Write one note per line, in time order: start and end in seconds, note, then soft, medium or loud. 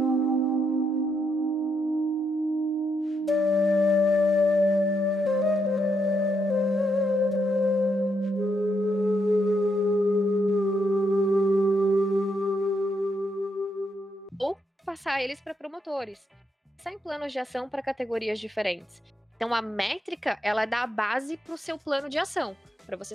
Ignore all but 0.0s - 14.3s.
0.00 1.01 C4 medium
0.00 2.97 D#4 medium
3.13 11.97 G3 medium
3.28 5.28 D5 loud
5.27 5.44 C5 medium
5.42 5.56 D#5 medium
5.56 5.68 D#5 medium
5.66 5.79 C5 medium
5.78 6.52 D5 medium
6.50 7.30 C5 medium
7.32 8.12 C5 medium
7.32 7.37 D5 medium
8.37 10.50 G#4 medium
10.50 10.61 G#4 medium
10.61 13.91 G4 medium